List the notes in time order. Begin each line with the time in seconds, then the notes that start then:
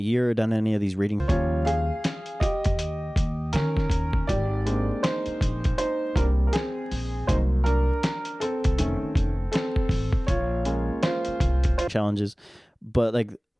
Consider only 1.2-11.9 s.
Already playing: C5
1.28 D#2 F3 G3 C#4 F4 C#5, kick, closed hi-hat
1.65 G#4 F5, closed hi-hat
2.04 snare, closed hi-hat
2.26 closed hi-hat
2.40 G4 D#5, kick, closed hi-hat
2.64 F2, kick, closed hi-hat
2.79 D#2, closed hi-hat
3.16 D#2, kick, closed hi-hat
3.53 D#3 C#4 A#4, snare, closed hi-hat
3.77 kick, snare
3.90 D#2, kick, closed hi-hat
4.13 kick
4.27 G#1 G4 D5, kick, closed hi-hat
4.66 G#3 A#3 C4 D4, closed hi-hat
5.03 D#4 C5, snare, closed hi-hat
5.26 muted upright bass stroke, closed hi-hat
5.41 A#1, kick, closed hi-hat
5.64 kick, closed hi-hat
5.78 D#4 C5, closed hi-hat
6.16 C2 G3 A#3 C4 D4 A#4, kick, closed hi-hat
6.47 A#4
6.53 C4 G#4, snare, closed hi-hat
6.91 A#1, open hi-hat
7.27 C2 F#3 A#3 D#4 C5, kick, closed hi-hat
7.64 D4 A#4, closed hi-hat
8.03 snare, closed hi-hat
8.25 closed hi-hat
8.40 C4 A4, closed hi-hat
8.64 C2, kick, closed hi-hat
8.78 F1 D#3 A3 C#4, closed hi-hat
9.02 muted upright bass stroke
9.15 F1, kick, closed hi-hat
9.52 C4 A4, snare, closed hi-hat
9.76 kick
9.89 A1, kick, open hi-hat
10.13 kick
10.27 A#1 F4 C#5, kick, closed hi-hat
10.65 G#3 A#3 C#4, closed hi-hat
11.03 F4 C5, snare, closed hi-hat
11.25 muted upright bass stroke, closed hi-hat
11.40 C2, kick, closed hi-hat
11.63 kick, closed hi-hat
11.78 F4 C5, closed hi-hat